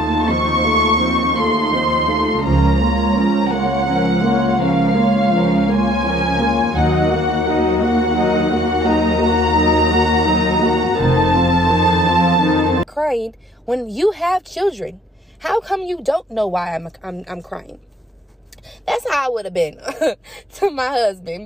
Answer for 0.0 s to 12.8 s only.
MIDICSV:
0, 0, Header, 1, 6, 480
1, 0, Start_track
1, 0, Key_signature, -5, "minor"
1, 0, Tempo, 722022
1, 1634, Time_signature, 12, 3, 24, 8
1, 4030, Tempo, 700117
1, 6910, Tempo, 711744
1, 8643, End_track
2, 0, Start_track
2, 0, Title_t, "Violin section"
2, 0, Program_c, 0, 48
2, 0, Note_on_c, 0, 81, 46
2, 184, Note_on_c, 0, 85, 59
2, 191, Note_off_c, 0, 81, 0
2, 908, Note_off_c, 0, 85, 0
2, 909, Note_on_c, 0, 84, 48
2, 1631, Note_on_c, 0, 82, 52
2, 1633, Note_off_c, 0, 84, 0
2, 2326, Note_off_c, 0, 82, 0
2, 2328, Note_on_c, 0, 78, 55
2, 3050, Note_on_c, 0, 77, 49
2, 3055, Note_off_c, 0, 78, 0
2, 3791, Note_off_c, 0, 77, 0
2, 3796, Note_on_c, 0, 80, 62
2, 4511, Note_on_c, 0, 78, 52
2, 4514, Note_off_c, 0, 80, 0
2, 5223, Note_off_c, 0, 78, 0
2, 5231, Note_on_c, 0, 78, 59
2, 5935, Note_off_c, 0, 78, 0
2, 5953, Note_on_c, 0, 82, 67
2, 7399, Note_off_c, 0, 82, 0
2, 7407, Note_on_c, 0, 81, 66
2, 8643, Note_off_c, 0, 81, 0
2, 8643, End_track
3, 0, Start_track
3, 0, Title_t, "Violin section"
3, 0, Program_c, 1, 48
3, 0, Note_on_c, 1, 65, 30
3, 0, Note_on_c, 1, 69, 31
3, 186, Note_off_c, 1, 65, 0
3, 187, Note_off_c, 1, 69, 0
3, 187, Note_on_c, 1, 63, 32
3, 190, Note_on_c, 1, 72, 27
3, 424, Note_on_c, 1, 69, 31
3, 425, Note_off_c, 1, 63, 0
3, 426, Note_on_c, 1, 65, 29
3, 427, Note_off_c, 1, 72, 0
3, 658, Note_on_c, 1, 63, 27
3, 661, Note_on_c, 1, 72, 29
3, 665, Note_off_c, 1, 69, 0
3, 666, Note_off_c, 1, 65, 0
3, 889, Note_off_c, 1, 63, 0
3, 890, Note_off_c, 1, 72, 0
3, 907, Note_on_c, 1, 65, 32
3, 910, Note_on_c, 1, 69, 29
3, 1153, Note_off_c, 1, 65, 0
3, 1155, Note_off_c, 1, 69, 0
3, 1155, Note_on_c, 1, 63, 33
3, 1157, Note_on_c, 1, 72, 32
3, 1397, Note_off_c, 1, 63, 0
3, 1398, Note_off_c, 1, 72, 0
3, 1399, Note_on_c, 1, 69, 31
3, 1404, Note_on_c, 1, 65, 29
3, 1635, Note_off_c, 1, 69, 0
3, 1638, Note_off_c, 1, 65, 0
3, 1641, Note_on_c, 1, 70, 32
3, 1643, Note_on_c, 1, 61, 36
3, 1857, Note_off_c, 1, 70, 0
3, 1858, Note_off_c, 1, 61, 0
3, 1876, Note_on_c, 1, 73, 33
3, 1878, Note_on_c, 1, 65, 33
3, 2109, Note_off_c, 1, 73, 0
3, 2110, Note_off_c, 1, 65, 0
3, 2112, Note_on_c, 1, 70, 33
3, 2116, Note_on_c, 1, 61, 34
3, 2345, Note_off_c, 1, 70, 0
3, 2347, Note_off_c, 1, 61, 0
3, 2352, Note_on_c, 1, 73, 33
3, 2354, Note_on_c, 1, 65, 32
3, 2578, Note_on_c, 1, 70, 32
3, 2582, Note_on_c, 1, 61, 33
3, 2583, Note_off_c, 1, 73, 0
3, 2584, Note_off_c, 1, 65, 0
3, 2802, Note_off_c, 1, 70, 0
3, 2804, Note_off_c, 1, 61, 0
3, 2824, Note_on_c, 1, 73, 39
3, 2827, Note_on_c, 1, 65, 39
3, 3065, Note_off_c, 1, 73, 0
3, 3066, Note_off_c, 1, 65, 0
3, 3067, Note_on_c, 1, 70, 38
3, 3068, Note_on_c, 1, 61, 34
3, 3306, Note_on_c, 1, 73, 35
3, 3310, Note_off_c, 1, 61, 0
3, 3310, Note_off_c, 1, 70, 0
3, 3313, Note_on_c, 1, 65, 32
3, 3554, Note_off_c, 1, 73, 0
3, 3554, Note_on_c, 1, 70, 31
3, 3557, Note_off_c, 1, 65, 0
3, 3557, Note_on_c, 1, 61, 35
3, 3780, Note_off_c, 1, 70, 0
3, 3781, Note_off_c, 1, 61, 0
3, 3801, Note_on_c, 1, 73, 30
3, 3807, Note_on_c, 1, 65, 33
3, 4032, Note_on_c, 1, 61, 39
3, 4034, Note_off_c, 1, 73, 0
3, 4034, Note_on_c, 1, 70, 36
3, 4038, Note_off_c, 1, 65, 0
3, 4272, Note_off_c, 1, 61, 0
3, 4273, Note_off_c, 1, 70, 0
3, 4280, Note_on_c, 1, 65, 36
3, 4280, Note_on_c, 1, 73, 35
3, 4518, Note_off_c, 1, 65, 0
3, 4518, Note_off_c, 1, 73, 0
3, 4525, Note_on_c, 1, 75, 36
3, 4528, Note_on_c, 1, 70, 34
3, 4746, Note_off_c, 1, 75, 0
3, 4747, Note_off_c, 1, 70, 0
3, 4765, Note_on_c, 1, 66, 37
3, 4768, Note_on_c, 1, 78, 39
3, 5003, Note_off_c, 1, 66, 0
3, 5004, Note_off_c, 1, 78, 0
3, 5008, Note_on_c, 1, 75, 35
3, 5013, Note_on_c, 1, 70, 35
3, 5241, Note_on_c, 1, 66, 40
3, 5242, Note_off_c, 1, 75, 0
3, 5245, Note_off_c, 1, 70, 0
3, 5246, Note_on_c, 1, 78, 38
3, 5475, Note_off_c, 1, 66, 0
3, 5478, Note_off_c, 1, 78, 0
3, 5485, Note_on_c, 1, 75, 35
3, 5486, Note_on_c, 1, 70, 33
3, 5700, Note_off_c, 1, 75, 0
3, 5701, Note_off_c, 1, 70, 0
3, 5726, Note_on_c, 1, 66, 40
3, 5728, Note_on_c, 1, 78, 35
3, 5960, Note_off_c, 1, 66, 0
3, 5961, Note_off_c, 1, 78, 0
3, 5967, Note_on_c, 1, 70, 38
3, 5968, Note_on_c, 1, 75, 38
3, 6203, Note_off_c, 1, 70, 0
3, 6203, Note_off_c, 1, 75, 0
3, 6208, Note_on_c, 1, 66, 36
3, 6210, Note_on_c, 1, 78, 35
3, 6440, Note_off_c, 1, 66, 0
3, 6441, Note_off_c, 1, 78, 0
3, 6452, Note_on_c, 1, 75, 34
3, 6453, Note_on_c, 1, 70, 37
3, 6664, Note_off_c, 1, 75, 0
3, 6665, Note_off_c, 1, 70, 0
3, 6677, Note_on_c, 1, 66, 34
3, 6679, Note_on_c, 1, 78, 34
3, 6915, Note_off_c, 1, 66, 0
3, 6916, Note_off_c, 1, 78, 0
3, 6916, Note_on_c, 1, 70, 40
3, 6920, Note_on_c, 1, 75, 40
3, 7156, Note_off_c, 1, 70, 0
3, 7158, Note_off_c, 1, 75, 0
3, 7163, Note_on_c, 1, 66, 34
3, 7167, Note_on_c, 1, 78, 35
3, 7404, Note_off_c, 1, 66, 0
3, 7404, Note_on_c, 1, 69, 38
3, 7405, Note_off_c, 1, 78, 0
3, 7408, Note_on_c, 1, 72, 40
3, 7629, Note_off_c, 1, 69, 0
3, 7631, Note_off_c, 1, 72, 0
3, 7638, Note_on_c, 1, 69, 39
3, 7646, Note_on_c, 1, 65, 35
3, 7882, Note_off_c, 1, 69, 0
3, 7886, Note_off_c, 1, 65, 0
3, 7888, Note_on_c, 1, 72, 39
3, 7890, Note_on_c, 1, 69, 37
3, 8123, Note_off_c, 1, 69, 0
3, 8124, Note_off_c, 1, 72, 0
3, 8131, Note_on_c, 1, 69, 41
3, 8135, Note_on_c, 1, 65, 41
3, 8363, Note_off_c, 1, 69, 0
3, 8365, Note_off_c, 1, 65, 0
3, 8371, Note_on_c, 1, 69, 37
3, 8374, Note_on_c, 1, 72, 34
3, 8584, Note_off_c, 1, 69, 0
3, 8585, Note_off_c, 1, 72, 0
3, 8605, Note_on_c, 1, 65, 39
3, 8607, Note_on_c, 1, 69, 40
3, 8643, Note_off_c, 1, 65, 0
3, 8643, Note_off_c, 1, 69, 0
3, 8643, End_track
4, 0, Start_track
4, 0, Title_t, "Viola section"
4, 0, Program_c, 2, 48
4, 0, Note_on_c, 2, 57, 35
4, 0, Note_on_c, 2, 63, 29
4, 187, Note_off_c, 2, 57, 0
4, 187, Note_off_c, 2, 63, 0
4, 191, Note_on_c, 2, 53, 31
4, 191, Note_on_c, 2, 60, 31
4, 422, Note_on_c, 2, 63, 31
4, 425, Note_on_c, 2, 57, 33
4, 427, Note_off_c, 2, 53, 0
4, 427, Note_off_c, 2, 60, 0
4, 661, Note_on_c, 2, 53, 28
4, 662, Note_on_c, 2, 60, 30
4, 664, Note_off_c, 2, 63, 0
4, 665, Note_off_c, 2, 57, 0
4, 890, Note_off_c, 2, 53, 0
4, 891, Note_off_c, 2, 60, 0
4, 904, Note_on_c, 2, 63, 30
4, 907, Note_on_c, 2, 57, 33
4, 1146, Note_on_c, 2, 53, 33
4, 1148, Note_on_c, 2, 60, 34
4, 1152, Note_off_c, 2, 63, 0
4, 1153, Note_off_c, 2, 57, 0
4, 1390, Note_on_c, 2, 63, 30
4, 1391, Note_on_c, 2, 57, 32
4, 1392, Note_off_c, 2, 53, 0
4, 1393, Note_off_c, 2, 60, 0
4, 1625, Note_on_c, 2, 61, 38
4, 1627, Note_on_c, 2, 53, 40
4, 1631, Note_off_c, 2, 57, 0
4, 1631, Note_off_c, 2, 63, 0
4, 1848, Note_off_c, 2, 61, 0
4, 1849, Note_off_c, 2, 53, 0
4, 1866, Note_on_c, 2, 58, 31
4, 1869, Note_off_c, 2, 58, 0
4, 1869, Note_on_c, 2, 58, 31
4, 2096, Note_on_c, 2, 61, 34
4, 2098, Note_on_c, 2, 53, 33
4, 2106, Note_off_c, 2, 58, 0
4, 2334, Note_on_c, 2, 58, 32
4, 2335, Note_off_c, 2, 58, 0
4, 2335, Note_on_c, 2, 58, 36
4, 2337, Note_off_c, 2, 61, 0
4, 2338, Note_off_c, 2, 53, 0
4, 2573, Note_on_c, 2, 61, 32
4, 2574, Note_on_c, 2, 53, 32
4, 2575, Note_off_c, 2, 58, 0
4, 2799, Note_off_c, 2, 53, 0
4, 2799, Note_off_c, 2, 61, 0
4, 2811, Note_on_c, 2, 58, 37
4, 2815, Note_off_c, 2, 58, 0
4, 2815, Note_on_c, 2, 58, 37
4, 3052, Note_on_c, 2, 61, 35
4, 3055, Note_on_c, 2, 53, 33
4, 3060, Note_off_c, 2, 58, 0
4, 3299, Note_on_c, 2, 58, 35
4, 3301, Note_off_c, 2, 58, 0
4, 3301, Note_on_c, 2, 58, 33
4, 3302, Note_off_c, 2, 61, 0
4, 3304, Note_off_c, 2, 53, 0
4, 3544, Note_on_c, 2, 53, 32
4, 3546, Note_on_c, 2, 61, 30
4, 3551, Note_off_c, 2, 58, 0
4, 3774, Note_off_c, 2, 53, 0
4, 3776, Note_off_c, 2, 61, 0
4, 3786, Note_on_c, 2, 58, 31
4, 3789, Note_off_c, 2, 58, 0
4, 3789, Note_on_c, 2, 58, 35
4, 4026, Note_on_c, 2, 61, 36
4, 4027, Note_on_c, 2, 53, 38
4, 4028, Note_off_c, 2, 58, 0
4, 4262, Note_on_c, 2, 58, 34
4, 4263, Note_off_c, 2, 58, 0
4, 4263, Note_on_c, 2, 58, 34
4, 4269, Note_off_c, 2, 53, 0
4, 4269, Note_off_c, 2, 61, 0
4, 4510, Note_off_c, 2, 58, 0
4, 4510, Note_on_c, 2, 54, 45
4, 4511, Note_on_c, 2, 63, 44
4, 4738, Note_off_c, 2, 54, 0
4, 4739, Note_off_c, 2, 63, 0
4, 4756, Note_on_c, 2, 58, 37
4, 4757, Note_on_c, 2, 66, 36
4, 4998, Note_off_c, 2, 58, 0
4, 4999, Note_off_c, 2, 66, 0
4, 5003, Note_on_c, 2, 54, 38
4, 5003, Note_on_c, 2, 63, 37
4, 5234, Note_on_c, 2, 66, 37
4, 5235, Note_on_c, 2, 58, 39
4, 5240, Note_off_c, 2, 54, 0
4, 5240, Note_off_c, 2, 63, 0
4, 5472, Note_off_c, 2, 66, 0
4, 5473, Note_off_c, 2, 58, 0
4, 5473, Note_on_c, 2, 54, 34
4, 5473, Note_on_c, 2, 63, 36
4, 5694, Note_off_c, 2, 54, 0
4, 5694, Note_off_c, 2, 63, 0
4, 5713, Note_on_c, 2, 66, 38
4, 5717, Note_on_c, 2, 58, 36
4, 5952, Note_on_c, 2, 63, 39
4, 5953, Note_off_c, 2, 66, 0
4, 5955, Note_off_c, 2, 58, 0
4, 5956, Note_on_c, 2, 54, 35
4, 6193, Note_on_c, 2, 58, 42
4, 6193, Note_on_c, 2, 66, 38
4, 6195, Note_off_c, 2, 63, 0
4, 6197, Note_off_c, 2, 54, 0
4, 6432, Note_off_c, 2, 58, 0
4, 6433, Note_off_c, 2, 66, 0
4, 6435, Note_on_c, 2, 54, 37
4, 6438, Note_on_c, 2, 63, 33
4, 6655, Note_off_c, 2, 54, 0
4, 6656, Note_off_c, 2, 63, 0
4, 6675, Note_on_c, 2, 58, 36
4, 6678, Note_on_c, 2, 66, 35
4, 6913, Note_on_c, 2, 63, 40
4, 6914, Note_off_c, 2, 58, 0
4, 6916, Note_off_c, 2, 66, 0
4, 6916, Note_on_c, 2, 54, 39
4, 7151, Note_on_c, 2, 58, 37
4, 7152, Note_on_c, 2, 66, 34
4, 7155, Note_off_c, 2, 63, 0
4, 7156, Note_off_c, 2, 54, 0
4, 7394, Note_on_c, 2, 51, 44
4, 7397, Note_off_c, 2, 58, 0
4, 7397, Note_on_c, 2, 63, 46
4, 7398, Note_off_c, 2, 66, 0
4, 7624, Note_off_c, 2, 51, 0
4, 7625, Note_off_c, 2, 63, 0
4, 7645, Note_on_c, 2, 60, 38
4, 7648, Note_on_c, 2, 53, 36
4, 7885, Note_off_c, 2, 60, 0
4, 7887, Note_off_c, 2, 53, 0
4, 7889, Note_on_c, 2, 51, 38
4, 7889, Note_on_c, 2, 63, 42
4, 8124, Note_off_c, 2, 51, 0
4, 8124, Note_off_c, 2, 63, 0
4, 8125, Note_on_c, 2, 53, 41
4, 8125, Note_on_c, 2, 60, 42
4, 8356, Note_on_c, 2, 63, 38
4, 8358, Note_on_c, 2, 51, 39
4, 8360, Note_off_c, 2, 53, 0
4, 8360, Note_off_c, 2, 60, 0
4, 8576, Note_off_c, 2, 63, 0
4, 8577, Note_off_c, 2, 51, 0
4, 8599, Note_on_c, 2, 53, 41
4, 8601, Note_on_c, 2, 60, 41
4, 8643, Note_off_c, 2, 53, 0
4, 8643, Note_off_c, 2, 60, 0
4, 8643, End_track
5, 0, Start_track
5, 0, Title_t, "Cello section"
5, 0, Program_c, 3, 48
5, 0, Note_on_c, 3, 39, 35
5, 1608, Note_off_c, 3, 39, 0
5, 1630, Note_on_c, 3, 37, 36
5, 4485, Note_off_c, 3, 37, 0
5, 4510, Note_on_c, 3, 39, 45
5, 7370, Note_off_c, 3, 39, 0
5, 7404, Note_on_c, 3, 41, 45
5, 8643, Note_off_c, 3, 41, 0
5, 8643, End_track
6, 0, Start_track
6, 0, Title_t, "Double bass section"
6, 0, Program_c, 4, 48
6, 1634, Note_on_c, 4, 37, 33
6, 2080, Note_off_c, 4, 37, 0
6, 4509, Note_on_c, 4, 39, 38
6, 4969, Note_off_c, 4, 39, 0
6, 7400, Note_on_c, 4, 29, 43
6, 7858, Note_off_c, 4, 29, 0
6, 8643, End_track
0, 0, End_of_file